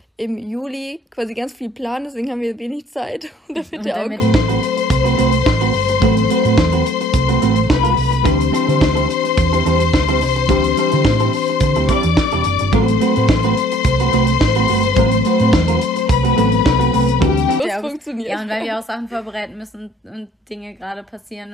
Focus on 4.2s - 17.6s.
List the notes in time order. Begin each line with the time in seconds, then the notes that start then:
Already playing: F#3 A3 C4 A4 C5 C6
4.20 A2 A3 C4 F#4 B4, closed hi-hat
4.34 A1, kick, snare
4.48 A3 C4 F#4 B4, closed hi-hat
4.62 muted clean electric guitar stroke, closed hi-hat
4.77 muted clean electric guitar stroke, closed hi-hat
4.90 C2, muted clean electric guitar stroke, kick, closed hi-hat
5.04 A3 C4 F#4 B4, closed hi-hat
5.17 C2 A3 C4 F#4 B4, closed hi-hat
5.32 muted clean electric guitar stroke, closed hi-hat
5.46 A1, muted clean electric guitar stroke, kick, snare
5.61 A3 C4 F#4 B4, closed hi-hat
5.73 G1, muted clean electric guitar stroke, open hi-hat
5.88 muted clean electric guitar stroke, closed hi-hat
6.00 A1 F#3 A3 C4 F#4 A4, kick, closed hi-hat
6.04 B4
6.17 muted clean electric guitar stroke, closed hi-hat
6.30 A3 C4 F#4 B4, closed hi-hat
6.45 A2 A3 C4 F#4 B4, closed hi-hat
6.58 E2, kick, snare
6.72 A3 C4 F#4 B4, closed hi-hat
6.85 muted clean electric guitar stroke, closed hi-hat
7.01 muted clean electric guitar stroke, closed hi-hat
7.13 C2, muted clean electric guitar stroke, kick, closed hi-hat
7.28 A3 C4 F#4 B4, closed hi-hat
7.42 A1 A3 C4 F#4 B4, closed hi-hat
7.56 muted clean electric guitar stroke, closed hi-hat
7.69 C2 B4 B5, muted clean electric guitar stroke, kick, snare
7.83 A3 C4 F#4 B4, closed hi-hat
7.97 C2, open hi-hat
8.11 muted clean electric guitar stroke, closed hi-hat
8.23 D2 E3 G3 C4 D4 E4 G4 A4 C5 C6, kick, closed hi-hat
8.39 muted clean electric guitar stroke, closed hi-hat
8.52 G3 C4 E4 A4, closed hi-hat
8.68 D3 G3 C4 E4 A4, closed hi-hat
8.81 D2, kick, snare
8.95 G3 C4 E4 A4, closed hi-hat
9.08 muted clean electric guitar stroke, closed hi-hat
9.24 muted clean electric guitar stroke, closed hi-hat
9.37 E2, muted clean electric guitar stroke, kick, closed hi-hat
9.53 G3 C4 E4 A4, closed hi-hat
9.65 E2 G3 C4 E4 A4, closed hi-hat
9.80 muted clean electric guitar stroke, closed hi-hat
9.93 D2, muted clean electric guitar stroke, kick, snare
10.08 G3 C4 E4 A4, closed hi-hat
10.21 C2, muted clean electric guitar stroke, snare, open hi-hat
10.36 muted clean electric guitar stroke, closed hi-hat
10.47 D2 E3 G3 C4 D4 E4 G4 A4, kick, closed hi-hat
10.64 muted clean electric guitar stroke, closed hi-hat
10.77 G3 C4 E4 A4, closed hi-hat
10.91 D3 G3 C4 E4 A4, closed hi-hat
11.05 A2, muted clean electric guitar stroke, kick, snare
11.19 G3 C4 E4 A4, closed hi-hat
11.33 muted clean electric guitar stroke, open hi-hat
11.47 muted clean electric guitar stroke, closed hi-hat
11.60 D3, muted clean electric guitar stroke, kick, closed hi-hat
11.75 D2 G3 C4 E4 A4, closed hi-hat
11.88 G3 C4 E4 A4 D5 D6, kick, closed hi-hat
12.03 E2, muted clean electric guitar stroke, closed hi-hat
12.17 muted clean electric guitar stroke, kick, snare
12.31 E1 G3 C4 E4 A4, closed hi-hat
12.44 F#1, muted clean electric guitar stroke, closed hi-hat
12.59 G1, muted clean electric guitar stroke, closed hi-hat
12.72 A1 F#3 A3 C4 F#4 A4 B4 C5 C6, kick, closed hi-hat
12.88 muted clean electric guitar stroke, closed hi-hat
13.00 A3 C4 F#4 B4, closed hi-hat
13.16 A2 A3 C4 F#4 B4, closed hi-hat
13.29 A1, kick, snare
13.43 A3 C4 F#4 B4, closed hi-hat
13.57 muted clean electric guitar stroke, closed hi-hat
13.71 muted clean electric guitar stroke, closed hi-hat
13.84 C2, muted clean electric guitar stroke, kick, closed hi-hat
13.99 A3 C4 F#4 B4, closed hi-hat
14.12 C2 A3 C4 F#4 B4, closed hi-hat
14.27 muted clean electric guitar stroke, closed hi-hat
14.41 A1, muted clean electric guitar stroke, kick, snare
14.55 A3 C4 F#4 B4, closed hi-hat
14.68 G1 A3 C4 F#4 B4, open hi-hat
14.83 muted clean electric guitar stroke, closed hi-hat
14.95 A1 F#3 A3 C4 F#4 B4 C5, kick, closed hi-hat
15.11 muted clean electric guitar stroke, closed hi-hat
15.25 A3 C4 F#4 B4, closed hi-hat
15.39 A2 A3 C4 F#4 B4, closed hi-hat
15.53 E2, kick, snare
15.68 A3 C4 F#4 B4, closed hi-hat
15.81 muted clean electric guitar stroke, closed hi-hat
15.96 muted clean electric guitar stroke, closed hi-hat
16.09 C2 B4 B5, muted clean electric guitar stroke, kick, closed hi-hat
16.23 A3 C4 F#4 B4, closed hi-hat
16.36 A1 F#3 A3 B3 C4 F#4 A4 B4, closed hi-hat
16.52 muted clean electric guitar stroke, closed hi-hat
16.65 C2, muted clean electric guitar stroke, kick, snare
16.79 A3 C4 F#4 B4, closed hi-hat
16.93 C2 A3 C4 F#4 B4, open hi-hat
17.07 muted clean electric guitar stroke, closed hi-hat
17.20 D2 E3 G3 C4 D4 E4 F#4 G4 A4 G5, kick, closed hi-hat
17.29 G4
17.35 muted clean electric guitar stroke, closed hi-hat
17.48 G3 C4 E4 A4, closed hi-hat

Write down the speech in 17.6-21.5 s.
August der August funktioniert. Ja, und weil wir auch Sachen vorbereiten müssen und, Dinge gerade passieren.